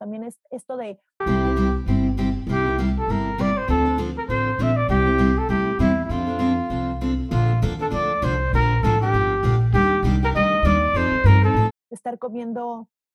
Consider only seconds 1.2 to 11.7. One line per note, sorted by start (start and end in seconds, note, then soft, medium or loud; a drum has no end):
1.20 1.76 G4 medium
1.26 1.75 C2 medium
1.26 1.43 C3 medium
1.26 1.44 G3 medium
1.26 1.44 C4 medium
1.26 1.44 E4 medium
1.26 1.43 G4 medium
1.44 1.56 C4 soft
1.44 1.56 E4 soft
1.44 1.56 G4 soft
1.56 1.67 C3 medium
1.56 1.67 G3 medium
1.56 1.67 C4 medium
1.56 1.67 E4 medium
1.56 1.67 G4 medium
1.86 2.35 G1 medium
1.86 2.06 C3 medium
1.86 2.06 G3 medium
1.86 2.07 C4 medium
1.86 2.07 E4 medium
1.86 2.07 G4 medium
2.17 2.28 C3 medium
2.17 2.28 G3 medium
2.17 2.28 C4 medium
2.17 2.28 E4 medium
2.17 2.28 G4 medium
2.47 2.95 C2 medium
2.47 2.65 C3 medium
2.47 2.65 G3 medium
2.47 2.65 A#3 medium
2.47 2.65 E4 medium
2.47 2.65 G4 medium
2.52 2.78 G4 medium
2.66 2.77 A#3 soft
2.66 2.78 E4 soft
2.66 2.78 G4 soft
2.78 2.89 C3 medium
2.78 2.89 G3 medium
2.78 2.88 A#3 medium
2.78 2.89 E4 medium
2.78 2.89 G4 medium
2.98 3.13 A4 medium
3.07 3.56 G1 medium
3.07 3.28 C3 medium
3.07 3.28 G3 medium
3.07 3.28 A#3 medium
3.07 3.28 E4 medium
3.07 3.28 G4 medium
3.07 3.42 A#4 medium
3.38 3.49 C3 medium
3.38 3.49 G3 medium
3.38 3.49 A#3 medium
3.38 3.49 E4 medium
3.38 3.49 G4 medium
3.38 3.59 D5 medium
3.57 3.69 C5 medium
3.68 4.17 D2 medium
3.68 3.85 D3 medium
3.68 3.85 F3 medium
3.68 3.85 C4 medium
3.68 3.85 D4 medium
3.68 3.84 A4 medium
3.68 3.97 A4 medium
3.85 3.97 C4 soft
3.85 3.98 D4 soft
3.85 3.98 A4 soft
3.98 4.09 D3 medium
3.98 4.09 F3 medium
3.98 4.09 C4 medium
3.98 4.09 D4 medium
3.98 4.09 A4 medium
4.17 4.23 A#4 medium
4.28 4.54 A1 medium
4.28 4.48 D3 medium
4.28 4.48 F3 medium
4.28 4.49 C4 medium
4.28 4.49 D4 medium
4.28 4.49 A4 medium
4.28 4.64 C5 medium
4.58 4.84 A#1 medium
4.58 4.70 D3 medium
4.58 4.70 F3 medium
4.58 4.70 C4 medium
4.58 4.70 D4 medium
4.58 4.70 A4 medium
4.62 4.78 E5 medium
4.77 4.89 D5 medium
4.88 5.37 C2 medium
4.88 5.06 C3 medium
4.88 5.06 G3 medium
4.88 5.06 C4 medium
4.88 5.05 E4 medium
4.88 5.40 G4 medium
4.88 5.04 G4 medium
5.06 5.18 C4 soft
5.06 5.18 E4 soft
5.06 5.18 G4 soft
5.18 5.30 C3 medium
5.18 5.29 G3 medium
5.18 5.30 C4 medium
5.18 5.30 E4 medium
5.18 5.30 G4 medium
5.38 5.49 A4 medium
5.49 5.75 D2 medium
5.49 5.68 C3 medium
5.49 5.69 G3 medium
5.49 5.69 C4 medium
5.49 5.69 E4 medium
5.49 5.69 G4 medium
5.49 5.78 G4 medium
5.79 6.05 E2 medium
5.79 5.90 C3 medium
5.79 5.90 G3 medium
5.79 5.90 C4 medium
5.79 5.91 E4 medium
5.79 6.03 E4 medium
5.79 5.91 G4 medium
6.05 6.12 E4 medium
6.09 6.58 F2 medium
6.09 6.27 F3 medium
6.09 6.27 C4 medium
6.09 6.27 D4 medium
6.09 7.01 F4 medium
6.09 6.26 A4 medium
6.27 6.38 C4 soft
6.27 6.39 D4 soft
6.27 6.39 A4 soft
6.39 6.50 F3 medium
6.39 6.50 C4 medium
6.39 6.51 D4 medium
6.39 6.51 A4 medium
6.70 7.19 C2 medium
6.70 6.90 F3 medium
6.70 6.90 C4 medium
6.70 6.90 D4 medium
6.70 6.90 A4 medium
7.01 7.12 F3 medium
7.01 7.12 C4 medium
7.01 7.12 D4 medium
7.01 7.12 A4 medium
7.31 7.61 A#1 medium
7.31 7.50 D3 medium
7.31 7.51 F3 medium
7.31 7.51 A#3 medium
7.31 7.51 D4 medium
7.31 7.60 F4 medium
7.31 7.51 A4 medium
7.62 7.91 D#2 medium
7.62 7.72 D3 medium
7.62 7.73 F3 medium
7.62 7.73 A#3 medium
7.62 7.73 D4 medium
7.62 7.73 A4 medium
7.79 7.90 A#3 soft
7.79 7.90 D4 soft
7.79 7.91 A4 medium
7.79 7.86 A4 medium
7.90 8.21 D2 medium
7.90 8.10 D3 medium
7.90 8.11 F3 medium
7.90 8.11 A#3 medium
7.90 8.11 D4 medium
7.90 8.11 A4 medium
7.90 8.25 D5 medium
8.22 8.51 C2 medium
8.22 8.33 D3 medium
8.22 8.33 F3 medium
8.22 8.33 A#3 medium
8.22 8.33 D4 medium
8.22 8.33 A4 medium
8.22 8.53 C5 medium
8.53 8.82 A#1 medium
8.53 8.72 D3 medium
8.53 8.72 F3 medium
8.53 8.73 A#3 medium
8.53 8.73 D4 medium
8.53 8.73 G4 medium
8.53 8.85 A#4 medium
8.83 9.12 A1 medium
8.83 8.94 D3 medium
8.83 8.94 F3 medium
8.83 8.94 A#3 medium
8.83 8.94 D4 medium
8.83 8.94 G4 medium
8.83 9.01 A4 medium
9.01 9.13 A#3 soft
9.01 9.13 D4 soft
9.01 9.57 G4 medium
9.01 9.13 G4 medium
9.13 9.42 G1 medium
9.13 9.32 D3 medium
9.13 9.33 F3 medium
9.13 9.33 A#3 medium
9.13 9.33 D4 medium
9.13 9.33 G4 medium
9.43 9.72 A#1 medium
9.43 9.54 D3 medium
9.43 9.54 F3 medium
9.43 9.54 A#3 medium
9.43 9.54 D4 medium
9.43 9.54 G4 medium
9.73 10.02 D#2 medium
9.73 9.93 D#3 medium
9.73 9.93 G3 medium
9.73 9.93 A#3 medium
9.73 9.93 D4 medium
9.73 10.02 G4 medium
9.73 9.93 G4 medium
10.03 10.32 C2 medium
10.03 10.14 D#3 medium
10.03 10.15 G3 medium
10.03 10.15 A#3 medium
10.03 10.15 D4 medium
10.03 10.15 G4 medium
10.23 10.34 A#3 soft
10.23 10.34 D4 soft
10.23 10.34 G4 medium
10.23 10.29 A#4 medium
10.33 10.62 D2 medium
10.33 10.54 D#3 medium
10.33 10.54 G3 medium
10.33 10.54 A#3 medium
10.33 10.54 D4 medium
10.33 10.54 G4 medium
10.33 10.67 D#5 loud
10.63 10.93 D#2 medium
10.63 10.75 D#3 medium
10.63 10.75 G3 medium
10.63 10.75 A#3 medium
10.63 10.75 D4 medium
10.63 10.75 G4 medium
10.63 10.98 D5 medium
10.93 11.10 F2 medium
10.93 11.14 F3 medium
10.93 11.14 C4 medium
10.93 11.14 D#4 medium
10.93 11.14 A4 medium
10.93 11.28 C5 loud
11.11 muted upright bass stroke soft
11.24 11.53 G2 medium
11.24 11.35 F3 medium
11.24 11.36 C4 medium
11.24 11.36 D#4 medium
11.24 11.36 A4 medium
11.24 11.43 A#4 loud
11.43 11.56 C4 soft
11.43 11.55 D#4 soft
11.43 11.55 A4 medium
11.43 11.71 A4 medium
11.54 11.71 A2 medium
11.54 11.71 F3 medium
11.54 11.71 C4 medium
11.54 11.71 D#4 medium
11.54 11.71 A4 medium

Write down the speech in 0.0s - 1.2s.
También es esto de